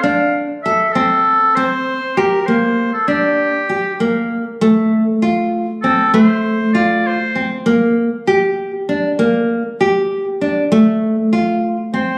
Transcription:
<<
  \new Staff \with { instrumentName = "Oboe" } { \time 5/8 \key g \dorian \tempo 4 = 98 f''8 r8 e''8 a'4 | c''4 bes'8 c''8. a'16 | g'4. r4 | r2 a'8 |
c''4 d''8 c''8. r16 | r2 r8 | r2 r8 | r2 c''8 | }
  \new Staff \with { instrumentName = "Nylon-string guitar" } { \time 5/8 \key g \dorian d'4 a'8 c'4 | c'4 g'8 bes4 | d'4 g'8 bes4 | a4 f'4 c'8 |
a4 f'4 c'8 | bes4 g'4 d'8 | bes4 g'4 d'8 | a4 f'4 c'8 | }
>>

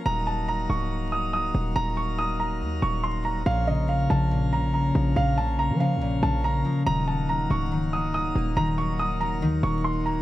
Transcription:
<<
  \new Staff \with { instrumentName = "Grand piano" } { \time 4/4 \key ees \dorian \tempo 4 = 141 bes''8 a''8 bes''8 des'''4 ees'''8 ees'''4 | bes''8 des'''8 ees'''8 bes''4 des'''8 c'''8 bes''8 | f''8 ees''8 f''8 a''4 bes''8 bes''4 | f''8 a''8 bes''8 f''4 a''8 bes''4 |
bes''8 a''8 bes''8 des'''4 ees'''8 ees'''4 | bes''8 des'''8 ees'''8 bes''4 des'''8 c'''8 bes''8 | }
  \new Staff \with { instrumentName = "Pipe organ" } { \time 4/4 \key ees \dorian bes'1~ | bes'1~ | bes'1~ | bes'1 |
bes'1~ | bes'1 | }
  \new Staff \with { instrumentName = "Pipe organ" } { \time 4/4 \key ees \dorian <ges bes ees'>1~ | <ges bes ees'>1 | <f bes des'>1~ | <f bes des'>1 |
<ges bes ees'>1~ | <ges bes ees'>1 | }
  \new Staff \with { instrumentName = "Harp" } { \clef bass \time 4/4 \key ees \dorian r1 | r1 | bes,8 des4 des8 bes,8 des4 f8 | bes,8 des4 des8 bes,8 des4 f8 |
ees8 ges4 ges8 ees8 ges4 bes8 | ees8 ges4 ges8 ees8 ges4 bes8 | }
  \new Staff \with { instrumentName = "808-style bass" } { \clef bass \time 4/4 \key ees \dorian ees,,4. des,,2 ees,,8 | ees,,2 ees,8 ees,,4. | bes,,4. bes,,2 bes,,8 | bes,,4~ bes,,16 f8~ f32 bes,,8~ bes,,32 bes,,4 r8 |
ees,,4. des,,2 ees,,8 | ees,,2 ees,8 ees,,4. | }
>>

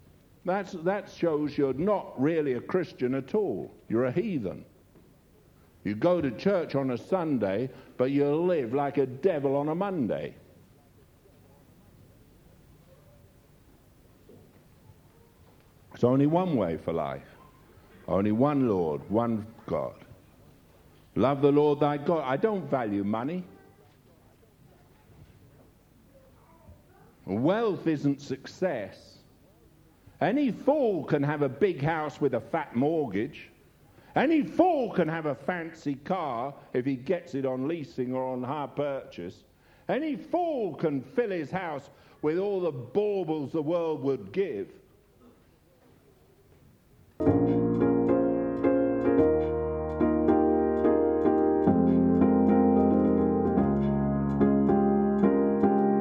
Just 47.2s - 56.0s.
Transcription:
<<
  \new Staff \with { instrumentName = "Felt piano" } { \time 4/4 \key bes \dorian \tempo 4 = 109 << { r1 | r1 | r2 <g' ees''>16 <ees' c''>16 bes'16 <c' aes'>8 <bes g'>8 r16 | r1 | } \\ { <des' f' aes' bes'>8. r16 <des' f' aes' bes'>8 <des' f' aes' c''>8. r16 <des' f' aes' c''>8 r16 <des' f' aes' bes'>16 <bes ees' f' bes'>8~ | <bes ees' f' bes'>8. r16 <bes ees' f' bes'>8 <bes ees' f' g'>8. r16 <bes ees' f' aes'>8 r16 <bes ees' f' g'>8 r16 | <aes c' f' g'>8. r16 <aes c' f' bes'>8 <aes c' f' bes'>8. r4 r16 <aes des' f' aes'>8~ | <aes des' f' aes'>8. r16 <aes des' f' aes'>8 <aes des' f' g'>8. r16 <aes des' f' bes'>8 r16 <aes des' f' g'>8 r16 | } >> }
  \new Staff \with { instrumentName = "Felt piano" } { \clef bass \time 4/4 \key bes \dorian <bes,, bes,>2.~ <bes,, bes,>8 <ees, ees>8~ | <ees, ees>2.~ <ees, ees>8 r8 | <f,, f,>2.~ <f,, f,>8 <des, des>8~ | <des, des>2.~ <des, des>8 r8 | }
>>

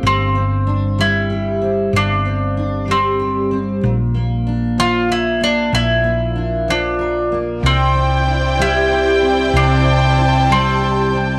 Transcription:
<<
  \new Staff \with { instrumentName = "Violin section" } { \time 6/8 \key c \major \tempo 4. = 63 r2. | r2. | r2. | r2. |
g''2.~ | g''2. | }
  \new Staff \with { instrumentName = "String section" } { \time 6/8 \key c \major << { r2. | r2. | r2. | r2. |
g''2. | a''2. | } \\ { r2. | r2. | r2. | r2. |
<e' c'' d''>2.~ | <e' c'' d''>2. | } >> }
  \new Staff \with { instrumentName = "Mandolin" } { \time 6/8 \key c \major c'4. e'4. | d'4. c'4 r8 | r4. f'8 e'8 d'8 | e'4. d'4 r8 |
c'4. e'4. | d'4. c'4 r8 | }
  \new Staff \with { instrumentName = "Steel-string acoustic guitar" } { \time 6/8 \key c \major g,8 c'8 d'8 g8 g'8 c'8 | g,8 c'8 d'8 g8 g'8 c'8 | bes,8 bes8 d'8 f8 bes'8 bes8 | bes,8 bes8 d'8 f8 bes'8 bes8 |
c8 c'8 d'8 g8 g'8 c'8 | c8 c'8 d'8 g8 g'8 c'8 | }
  \new Staff \with { instrumentName = "Fingered electric bass" } { \clef bass \time 6/8 \key c \major g,,2. | g,,2. | bes,,2. | bes,,2. |
c,2. | c,2. | }
>>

